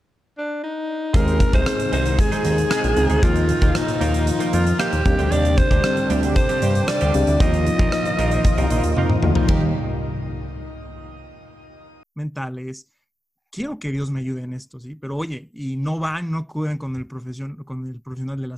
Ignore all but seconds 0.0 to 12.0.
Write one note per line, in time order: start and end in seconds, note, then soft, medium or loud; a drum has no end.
0.38 0.61 D4 medium
0.64 1.17 D#4 medium
1.14 1.44 D#2 loud
1.14 3.21 C3 medium
1.14 5.02 D#3 medium
1.14 1.38 G#3 medium
1.14 1.48 G#3 medium
1.14 3.21 G#3 medium
1.14 1.38 C4 medium
1.14 1.48 C4 medium
1.14 5.02 D#4 medium
1.14 1.39 D#4 medium
1.14 1.49 D#4 medium
1.14 3.21 G#4 medium
1.14 1.49 G#4 medium
1.14 1.39 G#4 medium
1.14 1.54 A#4 medium
1.14 kick loud
1.14 closed hi-hat medium
1.28 closed hi-hat soft
1.40 muted clean electric guitar stroke soft
1.40 kick medium
1.40 closed hi-hat medium
1.53 1.63 C2 medium
1.53 1.65 G#3 soft
1.53 1.65 C4 soft
1.53 1.65 D#4 medium
1.53 1.65 G#4 medium
1.53 1.90 C5 medium
1.53 kick medium
1.53 closed hi-hat soft
1.66 2.34 G#3 medium
1.66 2.34 C4 medium
1.66 2.35 D#4 medium
1.66 2.35 G#4 medium
1.66 cross-stick loud
1.66 closed hi-hat medium
1.80 muted clean electric guitar stroke soft
1.80 closed hi-hat medium
1.92 2.22 C2 medium
1.92 2.06 G#3 medium
1.92 2.06 C4 medium
1.92 2.05 D#4 medium
1.92 2.05 G#4 medium
1.92 2.21 C5 medium
1.92 closed hi-hat medium
2.06 2.18 G#3 soft
2.06 2.18 C4 soft
2.06 2.17 D#4 medium
2.06 2.17 G#4 medium
2.06 closed hi-hat medium
2.19 3.25 G#4 medium
2.19 muted clean electric guitar stroke soft
2.19 kick medium
2.19 closed hi-hat medium
2.32 2.43 G#3 medium
2.32 2.44 C4 medium
2.32 2.44 D#4 medium
2.32 2.45 G#4 medium
2.32 closed hi-hat soft
2.44 2.64 D#2 medium
2.44 2.56 G#3 medium
2.44 2.56 C4 medium
2.44 2.57 D#4 medium
2.44 2.56 G#4 medium
2.44 closed hi-hat medium
2.58 muted clean electric guitar stroke soft
2.58 closed hi-hat soft
2.70 2.85 G#3 medium
2.70 2.84 C4 medium
2.70 2.83 D#4 medium
2.70 2.82 G#4 medium
2.70 cross-stick loud
2.70 closed hi-hat medium
2.84 2.94 A#1 medium
2.84 muted clean electric guitar stroke medium
2.84 closed hi-hat soft
2.96 3.07 C#2 medium
2.96 3.13 G#3 medium
2.96 3.14 C4 medium
2.96 3.14 D#4 medium
2.96 3.14 G#4 medium
2.96 muted clean electric guitar stroke soft
2.96 closed hi-hat medium
3.10 3.20 D2 medium
3.10 3.22 G#3 soft
3.10 3.22 C4 medium
3.10 3.22 D#4 medium
3.10 3.21 G#4 medium
3.10 closed hi-hat soft
3.22 3.52 D#2 loud
3.22 5.04 A#2 medium
3.22 3.56 F3 medium
3.22 5.04 F3 medium
3.22 3.57 A#3 medium
3.22 3.47 A#3 medium
3.22 3.57 D#4 medium
3.22 3.47 D#4 medium
3.22 3.57 F4 medium
3.22 3.77 F4 medium
3.22 5.04 F4 medium
3.22 3.47 F4 medium
3.22 3.48 A#4 medium
3.22 kick loud
3.22 closed hi-hat medium
3.36 closed hi-hat soft
3.49 muted clean electric guitar stroke soft
3.49 closed hi-hat medium
3.62 3.72 D#2 medium
3.62 3.73 A#3 medium
3.62 3.74 D#4 medium
3.62 3.74 F4 medium
3.62 3.73 A#4 medium
3.62 kick medium
3.62 closed hi-hat medium
3.74 4.43 F3 medium
3.74 4.43 A#3 medium
3.74 4.43 D#4 medium
3.74 4.55 D#4 medium
3.74 4.43 F4 medium
3.74 muted clean electric guitar stroke soft
3.74 cross-stick loud
3.74 closed hi-hat medium
3.88 muted clean electric guitar stroke soft
3.88 closed hi-hat medium
4.01 4.30 D#2 medium
4.01 4.14 A#3 medium
4.01 4.14 D#4 medium
4.01 4.13 F4 medium
4.01 4.12 A#4 medium
4.01 closed hi-hat medium
4.13 4.25 A#3 soft
4.13 4.26 D#4 soft
4.13 4.26 F4 medium
4.13 4.25 A#4 medium
4.13 closed hi-hat medium
4.27 muted clean electric guitar stroke soft
4.27 closed hi-hat medium
4.40 4.51 A#3 medium
4.40 4.52 D#4 medium
4.40 4.53 F4 medium
4.40 4.53 A#4 medium
4.40 closed hi-hat medium
4.52 4.73 F2 medium
4.52 4.64 A#3 medium
4.52 4.65 D#4 medium
4.52 4.65 F4 medium
4.52 4.79 F4 medium
4.52 4.64 A#4 medium
4.52 closed hi-hat medium
4.66 muted clean electric guitar stroke soft
4.66 closed hi-hat soft
4.79 4.94 A#3 medium
4.79 4.92 D#4 medium
4.79 4.91 F4 medium
4.79 5.33 G4 medium
4.79 4.91 A#4 medium
4.79 cross-stick loud
4.79 closed hi-hat medium
4.92 5.02 D#2 medium
4.92 muted clean electric guitar stroke soft
4.92 closed hi-hat soft
5.05 5.15 D#2 medium
5.05 7.38 C3 medium
5.05 7.38 D3 medium
5.05 5.68 G3 medium
5.05 7.38 G3 medium
5.05 5.68 C4 medium
5.05 7.38 D4 medium
5.05 5.68 D4 medium
5.05 7.38 G4 medium
5.05 5.69 G4 medium
5.05 muted clean electric guitar stroke soft
5.05 kick medium
5.05 closed hi-hat medium
5.18 5.29 D2 medium
5.18 5.30 G3 soft
5.18 5.31 C4 medium
5.18 5.30 D4 medium
5.18 5.30 G4 medium
5.18 closed hi-hat soft
5.31 5.61 D#2 loud
5.31 5.55 G3 medium
5.31 5.56 C4 medium
5.31 5.56 D4 medium
5.31 5.56 G4 medium
5.31 5.59 D5 loud
5.31 closed hi-hat medium
5.45 closed hi-hat soft
5.58 6.10 C5 loud
5.58 muted clean electric guitar stroke soft
5.58 kick medium
5.58 closed hi-hat medium
5.71 5.81 D2 medium
5.71 5.83 G3 medium
5.71 5.83 C4 medium
5.71 5.82 D4 medium
5.71 5.82 G4 medium
5.71 kick medium
5.71 closed hi-hat soft
5.83 6.52 G3 medium
5.83 6.52 C4 medium
5.83 6.52 D4 medium
5.83 6.52 G4 medium
5.83 muted clean electric guitar stroke soft
5.83 cross-stick loud
5.83 closed hi-hat medium
5.97 muted clean electric guitar stroke soft
5.97 closed hi-hat soft
6.10 6.39 D2 medium
6.10 6.24 G3 medium
6.10 6.23 C4 medium
6.10 6.23 D4 medium
6.10 6.22 G4 medium
6.10 closed hi-hat medium
6.23 6.35 G3 soft
6.23 6.35 C4 medium
6.23 6.35 D4 medium
6.23 6.35 G4 medium
6.23 closed hi-hat medium
6.36 6.90 C5 medium
6.36 muted clean electric guitar stroke soft
6.36 kick medium
6.36 closed hi-hat medium
6.49 6.61 G3 medium
6.49 6.62 C4 medium
6.49 6.62 D4 medium
6.49 6.63 G4 medium
6.49 closed hi-hat medium
6.62 6.82 G2 medium
6.62 6.74 G3 medium
6.62 6.74 C4 medium
6.62 6.74 D4 medium
6.62 6.74 G4 medium
6.62 closed hi-hat medium
6.75 muted clean electric guitar stroke soft
6.75 closed hi-hat soft
6.88 7.40 D5 medium
6.88 muted clean electric guitar stroke soft
6.88 cross-stick loud
6.88 closed hi-hat medium
7.01 7.11 D2 medium
7.01 7.13 G3 medium
7.01 7.14 C4 medium
7.01 7.14 D4 medium
7.01 7.15 G4 medium
7.01 closed hi-hat soft
7.14 7.24 C#2 medium
7.14 7.31 G3 medium
7.14 7.31 C4 medium
7.14 7.31 D4 medium
7.14 7.32 G4 medium
7.14 muted clean electric guitar stroke soft
7.14 closed hi-hat medium
7.27 7.37 D2 medium
7.27 muted clean electric guitar stroke soft
7.27 closed hi-hat soft
7.40 7.70 D#2 loud
7.40 9.47 A#2 medium
7.40 9.47 D#3 medium
7.40 9.47 F3 medium
7.40 7.74 F3 medium
7.40 7.75 A#3 medium
7.40 7.65 A#3 medium
7.40 9.47 D#4 medium
7.40 7.75 D#4 medium
7.40 7.65 D#4 medium
7.40 9.47 F4 medium
7.40 7.75 F4 medium
7.40 7.65 F4 medium
7.40 7.65 A#4 medium
7.40 8.93 D#5 loud
7.40 kick loud
7.40 closed hi-hat medium
7.54 closed hi-hat soft
7.67 muted clean electric guitar stroke soft
7.67 closed hi-hat medium
7.79 7.89 A#1 medium
7.79 7.91 A#3 medium
7.79 7.92 D#4 medium
7.79 7.91 F4 medium
7.79 7.91 A#4 medium
7.79 kick medium
7.79 closed hi-hat soft
7.92 8.60 F3 medium
7.92 8.60 A#3 medium
7.92 8.61 D#4 medium
7.92 8.61 F4 medium
7.92 muted clean electric guitar stroke soft
7.92 cross-stick loud
7.92 closed hi-hat medium
8.05 muted clean electric guitar stroke soft
8.05 closed hi-hat soft
8.18 8.38 A#1 medium
8.18 8.32 A#3 medium
8.18 8.32 D#4 medium
8.18 8.31 F4 medium
8.18 8.31 A#4 medium
8.18 closed hi-hat medium
8.31 8.43 A#3 soft
8.31 8.44 D#4 medium
8.31 8.44 F4 medium
8.31 8.43 A#4 medium
8.31 closed hi-hat medium
8.44 muted clean electric guitar stroke soft
8.44 kick medium
8.44 closed hi-hat medium
8.58 8.68 C2 loud
8.58 8.69 A#3 medium
8.58 8.70 D#4 medium
8.58 8.70 F4 medium
8.58 8.71 A#4 medium
8.58 closed hi-hat medium
8.70 8.81 A#1 medium
8.70 8.82 A#3 medium
8.70 8.82 D#4 medium
8.70 8.83 F4 medium
8.70 8.83 A#4 medium
8.70 closed hi-hat medium
8.84 8.94 D#2 medium
8.84 closed hi-hat medium
8.97 9.16 F2 medium
8.97 9.12 A#3 medium
8.97 9.10 D#4 medium
8.97 9.10 F4 medium
8.97 9.09 A#4 medium
8.97 9.22 A#5 medium
8.97 high tom medium
9.10 muted clean electric guitar stroke soft
9.10 mid tom medium
9.23 9.33 D2 medium
9.23 9.40 F3 medium
9.23 9.40 A#3 medium
9.23 9.40 D#4 medium
9.23 9.40 F4 medium
9.23 9.47 F5 medium
9.23 muted clean electric guitar stroke soft
9.23 mid tom medium
9.35 9.48 A#3 soft
9.35 9.48 D#4 medium
9.35 9.48 F4 medium
9.35 9.47 A#4 medium
9.35 floor tom medium
9.48 9.73 D#2 medium
9.48 9.73 A#2 medium
9.48 9.73 D#3 medium
9.48 9.73 G3 medium
9.48 9.65 A#3 medium
9.48 9.73 A#3 medium
9.48 9.73 D#4 medium
9.48 9.65 D#4 medium
9.48 9.73 G4 medium
9.48 9.65 G4 medium
9.48 9.65 A#4 medium
9.48 kick medium
9.48 ride bell medium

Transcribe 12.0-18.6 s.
mentales. Quiero que Dios me ayude en esto, ¿sí? Pero oye, y no van, no acuden con el, profesión, con el profesional de la